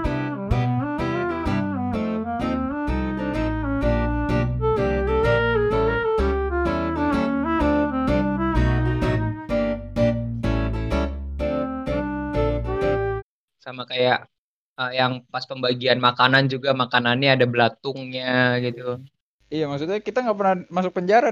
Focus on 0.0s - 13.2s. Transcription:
X:1
M:4/4
L:1/8
Q:"Swing" 1/4=127
K:Dm
V:1 name="Duduk"
D G, =B, D (3E F E D B, | A, B, C D _E D E ^C | D3 A G A B ^G | (3A B A G F E D ^C E |
D C D E ^D4 | z8 | C2 D2 A G3 |]
V:2 name="Steel-string acoustic guitar"
[C,G,=B,EG] z [C,G,B,EG] z [C,G,B,EG] [B,EG] [C,G,B,EG] z | [F,C_EA] z [F,CEA] z [F,CEA] [CEA] [F,CEA] z | [D,F,B,DG] z [D,F,B,DG] z [D,F,B,DG] [B,DG] [D,F,B,DG] z | [E,G,^CEA] z [E,G,CEA] z [E,G,CEA] [CEA] [E,G,CEA] z |
[D,F,CDA] z [D,F,CDA] z [=B,,^F,A,^D^F] [A,DF] [B,,F,A,DF] z | [E,B,DG] z [E,B,DG] z [E,G,^CEA] [CEA] [E,G,CEA] z | [D,F,CDA] z [D,F,CDA] z [D,F,CDA] [CDA] [D,F,CDA] z |]
V:3 name="Upright bass" clef=bass
C,2 =B,, z E,,2 G,,2 | F,,2 _E,, z C,,2 A,,,2 | B,,,2 =B,,,2 C,,2 _B,,,2 | A,,, z ^C,,2 E,,2 _E,,2 |
D,,2 C,,2 =B,,,2 A,,, z | G,,,2 B,,,2 A,,,2 ^C,,2 | D,,2 C,,2 B,,,2 A,,,2 |]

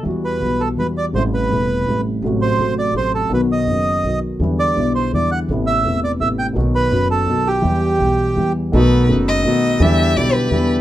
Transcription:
X:1
M:3/4
L:1/8
Q:1/4=167
K:Em
V:1 name="Violin"
z6 | z6 | z6 | z6 |
z6 | z6 | z6 | z6 |
B2 z ^d3 | e2 d B2 z |]
V:2 name="Bandoneon"
z B2 A B d | c B4 z | z c2 d c A | B ^d4 z |
z d2 c d f | z e2 d e g | z B2 A2 G- | G4- G z |
z6 | z6 |]
V:3 name="Bandoneon"
z6 | z6 | z6 | z6 |
z6 | z6 | z6 | z6 |
[B,^DA]2 [B,DA]2 [B,DA]2 | [DEG]2 [DEG]2 [DEG]2 |]
V:4 name="Grand piano" clef=bass
[E,,E,G,B,F]2 [B,,,B,,E,G,B,F]2 [E,,E,G,B,F]2 | [A,,,A,,C,G,A,E]2 [E,,,E,,C,G,A,E]2 [A,,,A,,C,G,A,E]2 | [A,,,A,,C,F,A,F]2 [A,,,A,,C,F,A,F]2 [A,,,A,,C,F,A,F]2 | [B,,,B,,^D,F,B,F]2 [F,,,F,,D,F,B,F]2 [B,,,B,,D,F,B,F]2 |
[E,,D,E,G,B,E]2 [B,,,B,,D,G,B,E]2 [E,,D,E,G,B,E]2 | [A,,,A,,C,A,B,E]2 [E,,,E,,C,A,B,E]2 [A,,,A,,C,A,B,E]2 | [B,,,B,,^D,F,B,F]2 [F,,,F,,D,F,B,F]2 [B,,,B,,D,F,B,F]2 | [E,,E,G,B,G]2 [B,,,B,,E,G,B,]2 [E,,E,G,B,G]2 |
[B,,,B,,^D,A,B,F]2 [F,,,F,,D,A,B,F]2 [B,,,B,,D,A,B,F]2 | [E,,D,E,G,B,E]2 [B,,,B,,D,G,B,E]2 [E,,D,E,G,B,E]2 |]
V:5 name="Upright bass" clef=bass
E,,2 B,,,2 E,,2 | A,,,2 E,,,2 A,,,2 | A,,,2 A,,,2 A,,,2 | B,,,2 F,,,2 B,,,2 |
E,,2 B,,,2 E,,2 | A,,,2 E,,,2 A,,,2 | B,,,2 F,,,2 B,,,2 | E,,2 B,,,2 E,,2 |
B,,,2 F,,,2 B,,,2 | E,,2 B,,,2 E,,2 |]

